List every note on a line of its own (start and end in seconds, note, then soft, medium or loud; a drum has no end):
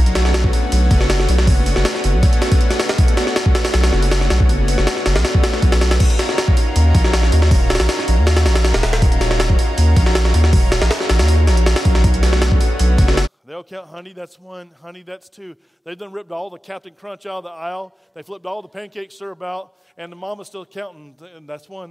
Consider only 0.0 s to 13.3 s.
0.00 0.52 B1 medium
0.00 0.51 A3 loud
0.00 0.51 B3 medium
0.00 0.51 C#4 medium
0.00 0.51 D4 medium
0.00 0.51 F#4 loud
0.06 closed hi-hat soft
0.15 snare medium
0.15 open hi-hat medium
0.25 snare medium
0.34 snare loud
0.34 open hi-hat medium
0.44 kick medium
0.53 1.45 A3 medium
0.53 1.45 B3 medium
0.53 1.45 C#4 medium
0.53 1.45 D4 medium
0.53 1.45 F#4 loud
0.53 open hi-hat medium
0.72 0.89 B1 loud
0.72 open hi-hat medium
0.91 1.27 F#1 loud
0.91 kick loud
0.91 open hi-hat medium
1.01 snare soft
1.10 snare loud
1.10 open hi-hat medium
1.20 snare medium
1.28 1.49 B1 loud
1.28 open hi-hat medium
1.38 snare medium
1.47 1.75 F#1 medium
1.47 2.02 A3 loud
1.47 2.02 B3 loud
1.47 2.02 C#4 medium
1.47 2.02 D4 medium
1.47 2.02 F#4 loud
1.47 kick loud
1.47 open hi-hat medium
1.66 open hi-hat medium
1.76 1.84 F#1 loud
1.76 snare medium
1.85 snare loud
1.85 open hi-hat medium
1.95 snare soft
2.04 2.15 F#1 loud
2.04 2.96 A3 loud
2.04 2.96 B3 medium
2.04 2.96 C#4 medium
2.04 2.96 D4 medium
2.04 2.96 F#4 loud
2.04 open hi-hat medium
2.14 2.22 B1 medium
2.23 kick loud
2.23 open hi-hat medium
2.33 closed hi-hat soft
2.42 snare soft
2.42 open hi-hat medium
2.52 kick loud
2.52 open hi-hat medium
2.61 closed hi-hat soft
2.70 snare medium
2.70 open hi-hat medium
2.79 snare loud
2.79 open hi-hat medium
2.89 snare loud
2.89 open hi-hat medium
2.98 3.53 A3 loud
2.98 3.53 B3 loud
2.98 3.53 C#4 loud
2.98 3.53 D4 loud
2.98 3.53 F#4 loud
2.98 kick loud
2.98 open hi-hat medium
3.08 closed hi-hat soft
3.17 snare medium
3.17 open hi-hat medium
3.27 snare medium
3.36 snare loud
3.36 open hi-hat medium
3.46 kick loud
3.55 4.47 A3 loud
3.55 4.47 B3 medium
3.55 4.47 C#4 medium
3.55 4.47 D4 medium
3.55 4.47 F#4 loud
3.55 snare loud
3.55 open hi-hat medium
3.65 snare loud
3.65 open hi-hat medium
3.74 3.91 B1 loud
3.74 snare loud
3.74 open hi-hat medium
3.84 snare loud
3.84 open hi-hat medium
3.93 4.29 F#1 loud
3.93 snare soft
4.02 open hi-hat medium
4.11 snare loud
4.11 open hi-hat medium
4.21 snare medium
4.30 4.51 B1 loud
4.30 snare loud
4.30 open hi-hat medium
4.40 kick medium
4.49 4.76 F#1 medium
4.49 5.04 A3 loud
4.49 5.04 B3 medium
4.49 5.04 C#4 loud
4.49 5.04 D4 medium
4.49 5.04 F#4 loud
4.49 open hi-hat medium
4.68 open hi-hat medium
4.78 4.86 F#1 loud
4.78 snare medium
4.87 snare loud
4.87 open hi-hat medium
4.97 snare soft
5.06 5.17 F#1 loud
5.06 5.98 A3 loud
5.06 5.98 B3 medium
5.06 5.98 C#4 medium
5.06 5.98 D4 medium
5.06 5.98 F#4 loud
5.06 snare loud
5.06 open hi-hat medium
5.16 5.24 B1 medium
5.16 snare loud
5.16 open hi-hat medium
5.25 snare loud
5.25 open hi-hat medium
5.35 kick medium
5.44 snare loud
5.44 open hi-hat medium
5.53 snare soft
5.62 5.99 B1 medium
5.62 kick medium
5.62 open hi-hat medium
5.72 snare loud
5.72 open hi-hat medium
5.81 snare loud
5.81 open hi-hat medium
5.91 snare loud
5.91 open hi-hat medium
6.00 6.55 C#4 loud
6.00 6.55 D#4 loud
6.00 6.55 F4 medium
6.00 6.55 F#4 medium
6.00 6.55 A#4 loud
6.00 kick loud
6.00 open hi-hat loud
6.00 crash loud
6.10 closed hi-hat soft
6.19 snare medium
6.19 open hi-hat medium
6.29 snare medium
6.38 snare loud
6.38 open hi-hat medium
6.48 kick medium
6.57 7.49 C#4 loud
6.57 7.49 D#4 medium
6.57 7.49 F4 medium
6.57 7.49 F#4 medium
6.57 7.49 A#4 loud
6.57 open hi-hat medium
6.75 6.93 D#2 loud
6.75 open hi-hat medium
6.95 7.31 A#1 loud
6.95 kick loud
6.95 open hi-hat medium
7.04 snare medium
7.13 snare loud
7.13 open hi-hat medium
7.23 snare soft
7.32 7.53 D#2 loud
7.32 open hi-hat medium
7.42 snare medium
7.51 7.78 D#1 medium
7.51 8.06 C#4 loud
7.51 8.06 D#4 medium
7.51 8.06 F4 loud
7.51 8.06 F#4 medium
7.51 8.06 A#4 loud
7.51 kick loud
7.51 open hi-hat medium
7.70 snare medium
7.70 open hi-hat medium
7.75 snare medium
7.75 open hi-hat medium
7.80 7.88 A#1 loud
7.80 snare loud
7.80 open hi-hat medium
7.89 snare loud
7.89 open hi-hat medium
7.99 snare soft
8.08 8.19 A#1 loud
8.08 9.00 C#4 loud
8.08 9.00 D#4 medium
8.08 9.00 F4 medium
8.08 9.00 F#4 medium
8.08 9.00 A#4 loud
8.08 open hi-hat medium
8.17 8.47 D#2 medium
8.27 snare loud
8.27 open hi-hat medium
8.36 snare loud
8.36 open hi-hat medium
8.45 8.73 A#1 loud
8.45 snare loud
8.45 open hi-hat medium
8.55 snare loud
8.55 open hi-hat medium
8.65 snare loud
8.65 open hi-hat medium
8.74 8.82 D#1 loud
8.74 snare loud
8.74 open hi-hat medium
8.83 9.57 D#1 medium
8.83 snare loud
8.83 open hi-hat medium
8.93 snare loud
8.93 open hi-hat medium
9.02 9.57 C#4 loud
9.02 9.57 D#4 medium
9.02 9.57 F4 loud
9.02 9.57 F#4 medium
9.02 9.57 A#4 loud
9.02 kick loud
9.02 open hi-hat medium
9.12 closed hi-hat soft
9.21 snare medium
9.21 open hi-hat medium
9.31 snare medium
9.40 snare loud
9.40 open hi-hat medium
9.50 kick medium
9.58 10.51 C#4 loud
9.58 10.51 D#4 medium
9.58 10.51 F4 medium
9.58 10.51 F#4 medium
9.58 10.51 A#4 loud
9.58 open hi-hat medium
9.77 9.95 D#2 loud
9.77 open hi-hat medium
9.96 10.33 A#1 loud
9.96 kick loud
9.96 open hi-hat medium
10.06 snare medium
10.15 snare loud
10.15 open hi-hat medium
10.25 snare soft
10.34 10.54 D#2 loud
10.34 open hi-hat medium
10.44 snare medium
10.53 10.80 D#1 medium
10.53 11.08 C#4 loud
10.53 11.08 D#4 medium
10.53 11.08 F4 medium
10.53 11.08 F#4 loud
10.53 11.08 A#4 loud
10.53 kick loud
10.53 open hi-hat medium
10.72 snare loud
10.72 open hi-hat medium
10.82 10.90 A#1 loud
10.82 snare loud
10.82 open hi-hat medium
10.91 snare loud
10.91 open hi-hat medium
11.01 snare soft
11.10 11.21 A#1 loud
11.10 11.46 C#4 medium
11.10 11.46 D#4 medium
11.10 11.46 F4 medium
11.10 11.46 F#4 medium
11.10 11.46 A#4 loud
11.10 snare loud
11.10 open hi-hat medium
11.19 11.49 D#2 medium
11.19 snare loud
11.19 open hi-hat medium
11.28 open hi-hat medium
11.47 11.75 A#1 loud
11.47 snare soft
11.47 open hi-hat medium
11.57 12.02 C#4 medium
11.57 12.02 D#4 medium
11.57 12.02 F4 medium
11.57 12.02 F#4 medium
11.57 12.02 A#4 loud
11.57 closed hi-hat soft
11.66 snare loud
11.66 open hi-hat medium
11.76 snare loud
11.76 open hi-hat medium
11.85 12.59 B1 medium
11.85 kick loud
11.85 open hi-hat medium
11.95 snare medium
12.04 12.59 A3 loud
12.04 12.59 B3 medium
12.04 12.59 C#4 medium
12.04 12.59 D4 medium
12.04 12.59 F#4 loud
12.04 kick loud
12.04 open hi-hat medium
12.14 closed hi-hat soft
12.23 snare medium
12.23 open hi-hat medium
12.33 snare medium
12.42 snare loud
12.42 open hi-hat medium
12.52 kick medium
12.60 13.28 A3 loud
12.60 13.28 B3 medium
12.60 13.28 C#4 medium
12.60 13.28 D4 medium
12.60 13.28 F#4 loud
12.60 open hi-hat medium
12.79 12.97 B1 loud
12.79 open hi-hat medium
12.98 13.28 F#1 loud
12.98 kick loud
12.98 open hi-hat medium
13.08 snare medium
13.17 snare loud
13.17 open hi-hat medium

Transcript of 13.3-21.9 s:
They'll count, honey, that's one, honey, that's two. They've done ripped all the Captain Crunch out of the aisle. They flipped all the pancake syrup out, and the mama's still counting, and that's one,